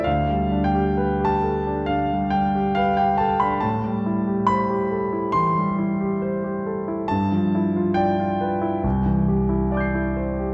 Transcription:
\new Staff \with { instrumentName = "Grand piano" } { \time 4/4 \key g \mixolydian \tempo 4 = 68 << { \tuplet 3/2 { f''4 g''8~ g''8 a''4 } f''8 g''8 f''16 g''16 a''16 b''16 | a''4 b''4 c'''2 | a''4 g''4. r8 <e'' d''' g''' c''''>4 | } \\ { d,16 g16 d'16 g'16 b'16 g'16 a'16 d'16 d16 g16 d'16 g'16 b'16 g'16 a'16 d'16 | a,16 g16 e'16 g'16 c''16 g'16 a'16 e'16 e16 g16 e'16 g'16 c''16 g'16 a'16 e'16 | g,16 f16 e'16 f'16 d''16 f'16 b'16 e'16 c,16 e16 g'16 e'16 d''16 e'16 c''16 g'16 | } >> }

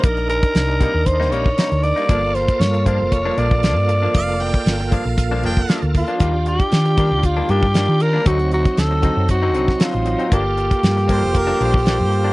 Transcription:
<<
  \new Staff \with { instrumentName = "Harmonica" } { \time 4/4 \key g \minor \tempo 4 = 117 r1 | r1 | f''8 g''4 f''4 g''8. r8. | r1 |
r1 | r4. c''8 bes'8 c''16 c''4~ c''16 | }
  \new Staff \with { instrumentName = "Tenor saxophone" } { \time 4/4 \key g \minor bes'8 bes'4. c''8 cis''4 d''8~ | d''8 c''8 cis''8 c''8 cis''8 d''4.~ | d''4. r2 f'8~ | f'8 g'4. f'8 g'4 bes'8 |
fis'8 fis'8 a'4 fis'4 f'4 | g'1 | }
  \new Staff \with { instrumentName = "Tonewheel organ" } { \time 4/4 \key g \minor <d' ees' bes'>1 | <bes f' a'>1~ | <bes f' a'>1 | <d' f' g'>1 |
<fis c' ees'>1 | <bes f' a'>1 | }
  \new Staff \with { instrumentName = "Clean electric guitar" } { \time 4/4 \key g \minor r4. <c g bes ees'>16 r8 <c g bes ees'>16 <c g bes ees'>16 r16 <c g bes ees'>16 r8 <g bes ees'>16 | <g, f bes d'>16 r4 r16 <g, f bes d'>16 r8 <g, f bes d'>16 <g, f bes d'>16 r16 <g, f bes d'>16 r8 <f bes d'>16 | r4. <g, f bes d'>16 r8 <g, f bes d'>16 <g, f bes d'>16 r16 <g, f bes d'>16 r8 <f bes d'>16 | <ees g bes d'>16 r4 r16 <ees g bes d'>16 r8 <ees g bes d'>16 <ees g bes d'>16 r16 <ees g bes d'>16 r8 <g bes d'>16 |
<d fis c' ees'>16 r4 r16 <d fis c' ees'>16 r8 <d fis c' ees'>16 <d fis c' ees'>16 r16 <d fis c' ees'>16 r8 <fis c' ees'>16 | <g, f bes d'>16 r4 r16 <g, f bes d'>16 r8 <g, f bes d'>16 <g, f bes d'>16 r16 <g, f bes d'>16 r8 <f bes d'>16 | }
  \new Staff \with { instrumentName = "Fingered electric bass" } { \clef bass \time 4/4 \key g \minor bes,,4 c,8. ees,8. bes,,8 r16 d,8 r16 | g,,4 g,8. f,,8. bes,,8. g,8. | f,,4 g,,8. bes,,8. f,,8 r16 d,8 r16 | ees,4 ees8. d,8. g,8. ees8. |
d,4 d,8. fis,8. c,8 r16 a,,8 r16 | g,,4 g,8. f,,8. bes,,8. g,8. | }
  \new DrumStaff \with { instrumentName = "Drums" } \drummode { \time 4/4 <hh bd>16 hh16 hh16 <hh bd>16 <hh sn>8 <hh bd>8 <hh bd>16 sn16 hh16 bd16 <hh sn>16 hh16 hh16 hh16 | <hh bd>8 <hh sn>16 <hh bd>16 <hh sn>16 hh16 <hh bd>8 <hh bd>8 hh16 bd16 <hh sn>8 hh8 | <hh bd>16 hh16 hh16 <hh bd>16 <hh sn>16 sn16 <hh bd>8 <hh bd>8 hh16 bd16 <hh sn>16 hh16 <hho bd>16 hh16 | <hh bd>8 hh16 <hh bd>16 <hh sn>16 hh16 <hh bd>8 <hh bd>8 hh16 bd16 <hh sn>8 hh8 |
<hh bd>16 hh16 hh16 <hh bd>16 <hh sn>8 <hh bd>8 <hh bd>8 hh16 <bd sn>16 <hh sn>16 hh16 hh16 hh16 | <hh bd>8 hh16 <hh bd>16 <hh sn>16 <hh sn>16 <hh bd>8 <hh bd>8 hh16 bd16 <hh sn>8 hh8 | }
>>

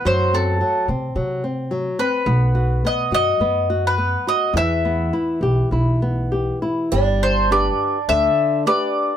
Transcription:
<<
  \new Staff \with { instrumentName = "Mandolin" } { \time 4/4 \key e \minor \tempo 4 = 104 c''8 a'4 r2 b'8~ | b'4 dis''8 dis''4~ dis''16 b'8. dis''8 | e''2.~ e''8 r8 | \key g \major r8 c''8 d''4 e''4 d''4 | }
  \new Staff \with { instrumentName = "Twelve-string acoustic guitar" } { \time 4/4 \key e \minor r1 | r1 | r1 | \key g \major d'1 | }
  \new Staff \with { instrumentName = "Nylon-string guitar" } { \time 4/4 \key e \minor fis8 c'8 fis8 c'8 fis8 c'8 fis8 c'8 | b8 fis'8 b8 fis'8 b8 fis'8 b8 fis'8 | e8 b8 e'8 g'8 e'8 b8 g'8 e'8 | \key g \major g4 <d' g' b'>4 d4 <d' g' b'>4 | }
  \new Staff \with { instrumentName = "Upright bass" } { \clef bass \time 4/4 \key e \minor fis,4. c8 c2 | b,,4. fis,8 fis,2 | e,4. b,,8 b,,2 | \key g \major g,,2 d,8 r4. | }
>>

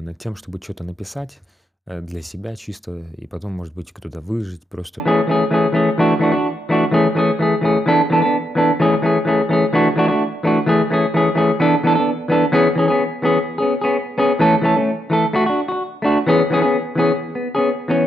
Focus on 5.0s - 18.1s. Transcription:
\new Staff \with { instrumentName = "Clean electric guitar" } { \time 4/4 \key a \major \tempo 4 = 128 <e a cis' gis'>16 r16 <e a cis' gis'>16 r16 <e a cis' gis'>16 r16 <e a cis' gis'>16 r16 <e a d' fis'>16 r16 <e a d' fis'>16 <d' fis'>16 r8 <e a d' fis'>16 r16 | <e a cis' gis'>16 r16 <e a cis' gis'>16 r16 <e a gis'>16 r16 <e a cis' gis'>16 r16 <e b d' a'>16 r16 <e b d' a'>16 <b d' a'>16 r8 <e b d' a'>16 r16 | <e a cis' gis'>16 r16 <e a cis' gis'>16 r16 <e a cis' gis'>16 r16 <e a cis' gis'>16 r16 <e a d' fis'>16 r16 <e a d' fis'>16 <a d' fis'>16 r8 <e a d' fis'>16 r16 | <e a gis'>16 r16 <e a cis' gis'>16 r16 <e a cis' gis'>16 r16 <e a cis' gis'>16 r16 <e b d' a'>16 r16 <e b d' a'>16 <b d' a'>16 r8 <e b d' a'>16 r16 |
<e b cis' gis'>16 r16 <e cis' gis'>16 <b cis' gis'>16 r8 <e b cis' gis'>16 r8 <b cis' gis'>16 r16 <b cis' gis'>16 r8 <b cis' gis'>16 r16 | <e a cis' a'>16 r16 <e a cis' a'>16 <a cis'>16 r8 <e a a'>16 r16 <a fis'>16 <d' fis'>16 r16 fis'16 r8 <a d' fis'>16 r16 | <e b cis' gis'>16 r16 <e b cis' gis'>16 <b cis' gis'>16 r8 <e b cis' gis'>16 r8 b16 r16 <b cis' gis'>16 r8 <e b cis'>16 r16 | }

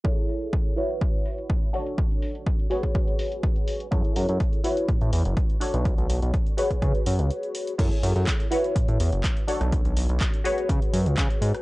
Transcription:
<<
  \new Staff \with { instrumentName = "Analog polysynth" } { \time 4/4 \key a \major \tempo 4 = 124 <e' gis' a' cis''>4. <e' fis' b' cis''>2 <d' fis' a' cis''>8~ | <d' fis' a' cis''>4. <fis' gis' b' cis''>2~ <fis' gis' b' cis''>8 | <e' gis' a' cis''>4. <e' fis' b' cis''>2 <d' fis' a' cis''>8~ | <d' fis' a' cis''>4. <fis' gis' b' cis''>2~ <fis' gis' b' cis''>8 |
<e' gis' a' cis''>4. <e' fis' b' cis''>2 <d' fis' a' cis''>8~ | <d' fis' a' cis''>4. <fis' gis' b' cis''>2~ <fis' gis' b' cis''>8 | }
  \new Staff \with { instrumentName = "Analog synth bass" } { \clef bass \time 4/4 \key a \major r1 | r1 | fis,16 r16 fis,16 fis,16 r4 a,16 a,16 e,16 fis,,16 r8. b,,16~ | b,,16 b,,16 b,,16 b,,16 r4 cis16 r16 fis,16 cis,16 r4 |
fis,16 r16 fis,16 fis,16 r4 a,16 a,16 e,16 fis,,16 r8. b,,16~ | b,,16 b,,16 b,,16 b,,16 r4 cis16 r16 fis,16 cis,16 cis16 r16 gis,16 r16 | }
  \new DrumStaff \with { instrumentName = "Drums" } \drummode { \time 4/4 bd8 hho16 hh16 bd8 hho16 hh16 bd16 hh16 hho16 hh16 bd16 hh16 hho16 hh16 | bd16 hh16 hho16 hh16 <hh bd>16 hh16 hho16 <hh bd>16 <hh bd>16 hh16 hho16 hh16 <hh bd>16 hh16 hho16 hh16 | <hh bd>16 hh16 hho16 hh16 <hh bd>16 hh16 hho16 hh16 <hh bd>16 hh16 hho16 hh16 <hh bd>16 hh16 hho16 hh16 | <hh bd>16 hh16 hho16 hh16 <hh bd>16 hh16 hho16 <hh bd>16 <hh bd>16 hh16 hho16 hh16 hh16 hh16 hho16 hh16 |
<cymc hh bd>16 hh16 hho16 hh16 <hc hh bd>16 hh16 hho16 hh16 <hh bd>16 hh16 hho16 hh16 <hc hh bd>16 hh16 hho16 <hh ss>16 | <hh bd>16 hh16 hho16 hh16 <hc hh bd>16 hh16 hho16 hh16 <hh bd>16 hh16 hho16 hh16 <hc hh bd>16 hh16 hho16 <hh ss>16 | }
>>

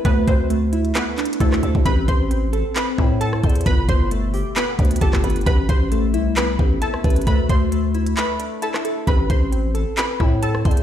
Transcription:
<<
  \new Staff \with { instrumentName = "Synth pluck" } { \time 4/4 \key a \minor \tempo 4 = 133 <b b'>8 <c' c''>4. <b b'>4 <a a'>4 | <b' b''>8 <c'' c'''>4. <b' b''>4 <a' a''>4 | <b' b''>8 <c'' c'''>4. <b' b''>4 <a' a''>4 | <b' b''>8 <c'' c'''>4. <b' b''>4 <a' a''>4 |
<b' b''>8 <c'' c'''>4. <b' b''>4 <a' a''>4 | <b' b''>8 <c'' c'''>4. <b' b''>4 <a' a''>4 | }
  \new Staff \with { instrumentName = "Synth keys" } { \time 4/4 \key a \minor a4 a8 e'8 a8 d'8 e'8 a'8 | c'4 c'8 a'8 c'8 e'8 a'8 c''8 | b,4 a8 g'8 b8 d'8 g'8 b'8 | b,4 a8 e'8 b8 c'8 e'8 b'8 |
a4 a8 e'8 a8 d'8 e'8 a'8 | c'4 c'8 a'8 c'8 e'8 a'8 c''8 | }
  \new Staff \with { instrumentName = "808-style bass" } { \clef bass \time 4/4 \key a \minor d,8 d,4. r4 d,8 d,16 d,16 | a,,8 a,,4~ a,,16 r8. a,4 e,8 | g,,8 g,,4~ g,,16 r8. d,8 g,,8 g,,8 | a,,8 a,,4 c,4 a,,8 r8 a,,8 |
d,8 d,4. r2 | a,,8 a,,4~ a,,16 r8. a,4 e,8 | }
  \new DrumStaff \with { instrumentName = "Drums" } \drummode { \time 4/4 <hh bd>8 <hh bd>8 hh8 hh16 hh16 \tuplet 3/2 { <hc hh>16 r16 r16 <hc hh>16 hh16 hh16 } <hh bd>16 <hc ss>16 hh16 bd16 | <hh bd>8 <hh bd>8 hh8 hh8 <hc hh>8 bd8 hh16 ss16 <hh bd>32 hh32 hh32 hh32 | <hh bd>8 <hh bd>8 hh8 hho8 <hc hh>8 <hh bd>32 hh32 hh32 hh32 <hh bd>16 <hc bd ss>16 hh32 hh32 hh32 hh32 | <hh bd>8 <hh bd>8 hh8 hh8 <hc hh>8 bd8 hh16 ss16 <hh bd>32 hh32 hh32 hh32 |
<hh bd>8 <hh bd>8 hh8 hh16 hh16 <hc hh>8 hh8 hh16 <hc ss>16 hh8 | <hh bd>8 <hh bd>8 hh8 hh8 <hc hh>8 bd8 hh16 ss16 <hh bd>32 hh32 hh16 | }
>>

